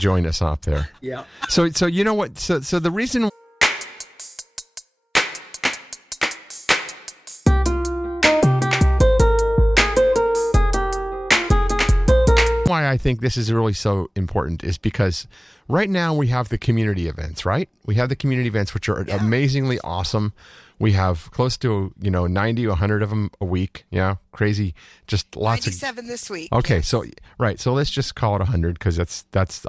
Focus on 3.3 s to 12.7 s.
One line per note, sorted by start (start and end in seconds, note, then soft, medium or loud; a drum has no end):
3.62 clap loud
3.62 closed hi-hat medium
3.81 closed hi-hat medium
4.00 closed hi-hat medium
4.20 open hi-hat medium
4.39 closed hi-hat medium
4.58 closed hi-hat medium
4.77 closed hi-hat medium
5.16 clap loud
5.16 closed hi-hat medium
5.35 closed hi-hat medium
5.54 closed hi-hat medium
5.64 clap medium
5.73 closed hi-hat medium
5.93 closed hi-hat medium
6.12 closed hi-hat medium
6.22 clap medium
6.31 closed hi-hat medium
6.50 open hi-hat medium
6.70 clap loud
6.70 closed hi-hat medium
6.89 closed hi-hat medium
7.08 closed hi-hat medium
7.27 open hi-hat medium
7.46 8.39 C2 loud
7.46 7.61 G4 loud
7.46 closed hi-hat medium
7.66 8.20 F4 medium
7.66 closed hi-hat medium
7.85 closed hi-hat medium
8.23 8.38 D#4 medium
8.23 clap loud
8.23 closed hi-hat medium
8.43 8.80 C3 loud
8.43 8.58 G4 medium
8.43 closed hi-hat medium
8.62 8.98 G4 medium
8.62 closed hi-hat medium
8.72 clap medium
8.81 9.00 C2 loud
8.81 closed hi-hat medium
9.00 9.19 G#1 loud
9.00 9.15 C5 loud
9.00 closed hi-hat medium
9.20 9.57 G#1 loud
9.20 9.74 A#4 medium
9.20 closed hi-hat medium
9.39 closed hi-hat medium
9.58 10.27 G#1 loud
9.77 9.92 G#4 medium
9.77 clap loud
9.77 closed hi-hat medium
9.97 10.11 C5 medium
9.97 closed hi-hat medium
10.16 10.52 A#4 medium
10.16 closed hi-hat medium
10.26 10.42 G1 loud
10.35 open hi-hat medium
10.40 10.53 G#1 loud
10.54 11.47 F1 loud
10.54 10.69 G#4 loud
10.54 closed hi-hat medium
10.73 11.28 G4 medium
10.73 closed hi-hat medium
10.93 closed hi-hat medium
11.31 11.46 F4 medium
11.31 clap loud
11.31 closed hi-hat medium
11.50 11.87 F1 loud
11.50 11.65 G#4 medium
11.50 closed hi-hat medium
11.70 12.06 G#4 medium
11.70 closed hi-hat medium
11.80 clap medium
11.89 12.07 F1 loud
11.89 closed hi-hat medium
12.08 12.26 A#1 loud
12.08 12.23 C5 medium
12.08 closed hi-hat medium
12.27 12.64 A#1 loud
12.27 12.68 A#4 medium
12.27 closed hi-hat medium
12.37 clap medium
12.46 closed hi-hat medium